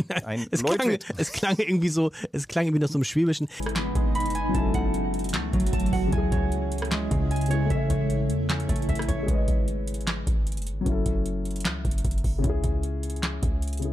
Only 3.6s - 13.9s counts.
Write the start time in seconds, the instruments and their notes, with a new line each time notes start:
Already playing: 808-style bass G#1, ambient pad B2 G#3 D#4, grand piano G#3 G#4 B4 D#5, harp C#4 C#5 E5 G#5 B5
3.62 cross-stick, closed hi-hat
3.69 closed hi-hat
3.76 harp B3, snare, clap, closed hi-hat
3.95 808-style bass G#1, harp G#3, kick, closed hi-hat
4.15 harp B5, closed hi-hat
4.20 closed hi-hat
4.26 808-style bass F#1, closed hi-hat
4.30 closed hi-hat
4.35 harp G#5, closed hi-hat
4.40 808-style bass G#1
4.49 grand piano F#3 C#4
4.54 808-style bass F#1, ambient pad E3 A3 F#4, grand piano E4, harp A5, kick, closed hi-hat
4.60 grand piano A4
4.74 808-style bass F#1, harp F#5, kick, closed hi-hat
4.94 closed hi-hat
5.14 closed hi-hat, open hi-hat
5.19 closed hi-hat
5.24 closed hi-hat
5.29 closed hi-hat
5.34 808-style bass C#2, harp A3, snare, clap
5.53 808-style bass F#1, harp F#3, kick, closed hi-hat
5.60 closed hi-hat
5.66 closed hi-hat
5.73 808-style bass F#1, harp A5, kick, closed hi-hat
5.80 closed hi-hat
5.86 closed hi-hat
5.93 808-style bass F#1, harp F#5, kick, open hi-hat
6.07 grand piano C#3 C#4
6.12 808-style bass C#2, ambient pad C#3 G#3 E4, grand piano E4, harp G#5, kick, closed hi-hat
6.18 grand piano G#4
6.32 808-style bass C#2, harp C#5, kick, closed hi-hat
6.52 closed hi-hat
6.72 closed hi-hat
6.78 cross-stick, closed hi-hat
6.85 closed hi-hat
6.91 harp G#3, snare, clap, closed hi-hat
7.11 808-style bass C#2, harp C#3, kick, closed hi-hat
7.31 harp G#5, closed hi-hat
7.36 closed hi-hat
7.41 closed hi-hat
7.46 grand piano C#3, closed hi-hat
7.50 grand piano C#4 E4 G#4, harp C#5, closed hi-hat
7.65 grand piano A3 A4
7.70 808-style bass A1, ambient pad A3 E4, grand piano C#5, harp E5, kick, closed hi-hat
7.76 grand piano E5
7.90 808-style bass A1, harp C#5, kick, closed hi-hat
8.10 closed hi-hat
8.30 808-style bass E2, closed hi-hat
8.49 harp C#4, snare, clap, closed hi-hat
8.60 closed hi-hat
8.69 808-style bass A1, harp A3, kick, closed hi-hat
8.76 closed hi-hat
8.82 closed hi-hat
8.89 808-style bass A1, harp E5, kick, closed hi-hat
8.95 cross-stick, closed hi-hat
9.02 closed hi-hat
9.08 808-style bass A1, harp C#5, kick, closed hi-hat
9.23 grand piano G#3 G#4
9.28 808-style bass G#1, grand piano B4, kick, closed hi-hat
9.34 grand piano D#5
9.48 808-style bass G#1, kick, closed hi-hat
9.68 closed hi-hat
9.87 closed hi-hat
9.94 closed hi-hat
10.01 closed hi-hat
10.07 snare, clap, closed hi-hat
10.27 808-style bass G#1, kick, closed hi-hat
10.47 closed hi-hat
10.52 closed hi-hat
10.57 808-style bass F#1, closed hi-hat
10.62 closed hi-hat
10.67 closed hi-hat
10.72 808-style bass G#1
10.81 grand piano F#3 C#4
10.86 808-style bass F#1, grand piano E4, kick, closed hi-hat
10.92 grand piano A4
11.06 808-style bass F#1, kick, closed hi-hat
11.26 closed hi-hat
11.45 closed hi-hat, open hi-hat
11.51 closed hi-hat
11.56 closed hi-hat
11.60 closed hi-hat
11.65 808-style bass C#2, snare, clap, closed hi-hat
11.85 808-style bass F#1, kick, closed hi-hat
11.91 closed hi-hat
11.98 closed hi-hat
12.05 808-style bass F#1, kick, closed hi-hat
12.11 closed hi-hat
12.18 closed hi-hat
12.24 808-style bass F#1, kick, open hi-hat
12.39 grand piano C#3 C#4
12.44 808-style bass C#2, grand piano E4, kick, closed hi-hat
12.49 grand piano G#4
12.64 808-style bass C#2, kick, closed hi-hat
12.83 closed hi-hat
13.03 closed hi-hat
13.10 closed hi-hat
13.16 closed hi-hat
13.23 snare, clap, closed hi-hat
13.43 808-style bass C#2, kick, closed hi-hat
13.62 closed hi-hat
13.68 closed hi-hat
13.73 closed hi-hat
13.77 grand piano C#3 C#4, closed hi-hat
13.82 grand piano E4 G#4, closed hi-hat